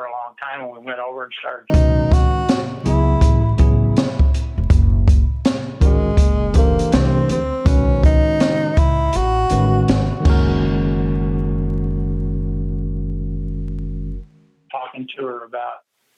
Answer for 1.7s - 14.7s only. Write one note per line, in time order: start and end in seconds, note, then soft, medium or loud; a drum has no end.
1.70 2.42 D#3 medium
1.70 2.42 G#3 medium
1.70 2.42 C#4 medium
1.70 2.15 D#4 loud
1.70 2.42 F#4 medium
1.70 2.43 B4 medium
1.70 kick loud
1.74 2.24 B1 loud
1.74 closed hi-hat medium
2.12 2.62 F#4 loud
2.12 kick loud
2.12 snare soft
2.12 closed hi-hat medium
2.49 snare loud
2.49 closed hi-hat medium
2.84 3.16 C#2 medium
2.84 3.40 C#3 medium
2.84 3.40 F#3 medium
2.84 3.41 B3 medium
2.84 3.41 E4 medium
2.84 3.56 E4 medium
2.84 3.41 G#4 medium
2.84 closed hi-hat medium
3.21 3.52 A1 loud
3.21 kick medium
3.21 closed hi-hat medium
3.57 3.90 A1 medium
3.57 4.04 C#3 medium
3.57 4.05 F#3 medium
3.57 4.05 B3 medium
3.57 4.05 E4 medium
3.57 4.06 G#4 medium
3.57 kick medium
3.57 closed hi-hat medium
3.97 snare loud
3.97 closed hi-hat medium
4.19 kick medium
4.34 closed hi-hat medium
4.58 4.68 E1 medium
4.70 5.20 F#1 loud
4.70 kick loud
4.70 closed hi-hat medium
5.08 kick loud
5.08 closed hi-hat medium
5.45 snare loud
5.45 closed hi-hat medium
5.80 6.12 G#1 medium
5.80 6.10 D#3 medium
5.80 6.10 G#3 medium
5.80 6.53 G#3 medium
5.80 6.10 C#4 medium
5.80 6.11 F#4 medium
5.80 6.11 A#4 medium
5.80 kick medium
5.80 closed hi-hat medium
6.17 6.79 F#1 medium
6.17 kick medium
6.17 closed hi-hat medium
6.54 6.90 E3 medium
6.54 6.96 A#3 medium
6.54 6.91 D4 medium
6.54 6.92 G4 medium
6.54 7.01 A4 medium
6.54 6.92 C5 medium
6.54 kick medium
6.54 closed hi-hat medium
6.79 closed hi-hat soft
6.91 7.23 C2 medium
6.91 7.38 E3 medium
6.91 7.38 A3 medium
6.91 7.30 C4 medium
6.91 7.39 D4 medium
6.91 7.39 G4 medium
6.91 7.39 C5 medium
6.91 snare loud
6.91 closed hi-hat medium
7.29 7.49 D2 loud
7.29 7.69 C4 medium
7.29 closed hi-hat medium
7.65 8.16 B1 loud
7.65 8.71 D#3 medium
7.65 8.72 G#3 medium
7.65 8.72 C#4 medium
7.65 8.04 C#4 loud
7.65 8.72 F#4 medium
7.65 8.72 B4 medium
7.65 kick loud
7.65 closed hi-hat medium
8.03 8.80 D#4 loud
8.03 kick medium
8.03 closed hi-hat medium
8.40 snare loud
8.40 closed hi-hat medium
8.77 9.08 C#2 medium
8.77 9.18 E4 medium
8.77 kick medium
8.77 closed hi-hat medium
9.13 9.46 A1 medium
9.13 9.89 F#4 loud
9.13 closed hi-hat medium
9.50 9.82 A1 medium
9.50 10.07 D#3 medium
9.50 10.07 G#3 medium
9.50 10.07 C#4 medium
9.50 10.07 F#4 medium
9.50 10.08 B4 medium
9.50 closed hi-hat medium
9.88 10.08 G#1 medium
9.88 snare loud
9.88 closed hi-hat medium
10.20 14.10 D#3 medium
10.20 14.12 G#3 medium
10.25 14.15 F#1 loud
10.25 14.14 C#4 medium
10.25 14.17 F#4 medium
10.25 kick loud
10.25 crash medium
10.30 14.19 A#4 loud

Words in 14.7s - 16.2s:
talking to her about